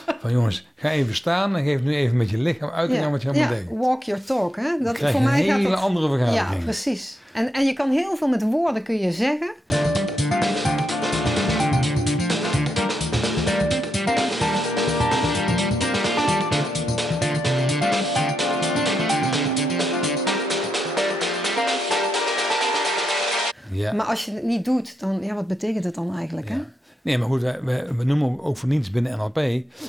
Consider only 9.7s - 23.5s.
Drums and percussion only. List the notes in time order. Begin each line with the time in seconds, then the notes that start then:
9.72 snare, closed hi-hat, tambourine
9.84 tambourine, high conga
9.95 kick, closed hi-hat, tambourine
10.08 kick, tambourine
10.18 closed hi-hat, tambourine
10.31 tambourine
10.42 snare, open hi-hat, tambourine
10.55 snare, tambourine
10.65 closed hi-hat, tambourine, high conga
10.78 kick, tambourine
10.89 kick, closed hi-hat, tambourine
11.02 snare, tambourine
11.12 snare, closed hi-hat, tambourine, high conga
11.25 snare, tambourine, low conga
11.36 snare, closed hi-hat, tambourine
11.48 snare, tambourine, high conga
11.59 kick, closed hi-hat, tambourine
11.72 tambourine, high conga, low conga
11.83 closed hi-hat, tambourine
11.96 tambourine, low conga
12.06 closed hi-hat, tambourine
12.20 tambourine
12.30 snare, closed hi-hat, tambourine
12.43 snare, tambourine
12.53 kick, closed hi-hat, tambourine, high conga
12.66 kick, tambourine
12.76 kick, closed hi-hat, tambourine
12.89 snare, tambourine
13.01 closed hi-hat, tambourine, high conga
13.13 snare, tambourine, low conga
13.23 snare, closed hi-hat, tambourine
13.37 snare, tambourine, high conga
13.46 snare, closed hi-hat, tambourine
13.60 tambourine, high conga
13.71 kick, closed hi-hat, tambourine
13.83 kick, tambourine
13.94 closed hi-hat, tambourine
14.07 tambourine
14.17 snare, open hi-hat, tambourine
14.31 snare, tambourine
14.41 snare, open hi-hat, tambourine, high conga
14.54 snare, tambourine
14.64 closed hi-hat, tambourine
14.77 snare, open hi-hat, tambourine
14.87 snare, tambourine, high conga
15.00 closed hi-hat, tambourine, low conga
15.11 snare, open hi-hat, tambourine
15.23 snare, tambourine, high conga
15.35 closed hi-hat, tambourine
15.48 tambourine, high conga, low conga
15.58 closed hi-hat, tambourine
15.71 tambourine, low conga
15.81 kick, closed hi-hat, tambourine
15.94 snare, tambourine
16.04 snare, closed hi-hat, tambourine
16.17 snare, tambourine
16.28 kick, closed hi-hat, tambourine, high conga
16.41 kick, tambourine
16.52 snare, closed hi-hat, tambourine
16.65 tambourine
16.75 closed hi-hat, tambourine, high conga
16.88 tambourine, low conga
16.98 snare, closed hi-hat, tambourine
17.10 tambourine, high conga
17.22 closed hi-hat, tambourine
17.34 tambourine, high conga
17.45 snare, closed hi-hat, tambourine
17.58 tambourine
17.69 closed hi-hat, tambourine
17.82 tambourine
17.92 snare, open hi-hat, tambourine
18.05 tambourine
18.15 closed hi-hat, tambourine, high conga
18.29 tambourine
18.39 snare, closed hi-hat, tambourine
18.53 tambourine
18.61 closed hi-hat, tambourine, high conga
18.76 tambourine, low conga
18.86 snare, closed hi-hat, tambourine
18.98 tambourine, high conga
19.09 closed hi-hat, tambourine
19.22 tambourine, high conga, low conga
19.33 snare, closed hi-hat, tambourine
19.44 tambourine, low conga
19.56 closed hi-hat, tambourine
19.70 tambourine
19.79 snare, closed hi-hat, tambourine
19.93 tambourine
20.03 closed hi-hat, tambourine, high conga
20.17 tambourine
20.27 snare, closed hi-hat, tambourine
20.40 tambourine
20.50 snare, closed hi-hat, tambourine, high conga
20.63 tambourine, low conga
20.74 snare, closed hi-hat, tambourine
20.85 tambourine, high conga
20.97 snare, closed hi-hat, tambourine
21.10 tambourine, high conga
21.21 snare, closed hi-hat, tambourine
21.34 tambourine
21.44 snare, closed hi-hat, tambourine
21.57 tambourine
21.67 snare, open hi-hat, tambourine
21.81 tambourine
21.89 snare, closed hi-hat, tambourine, high conga
22.04 tambourine
22.14 snare, closed hi-hat, tambourine
22.27 snare, tambourine
22.37 snare, closed hi-hat, tambourine, high conga
22.50 snare, tambourine, low conga
22.61 snare, closed hi-hat, tambourine
22.74 snare, tambourine, high conga
22.85 snare, closed hi-hat, tambourine
22.97 snare, tambourine, high conga, low conga
23.08 snare, closed hi-hat, tambourine
23.15 snare
23.21 snare, tambourine, low conga
23.26 snare
23.31 snare, closed hi-hat, tambourine
23.38 snare
23.45 snare, tambourine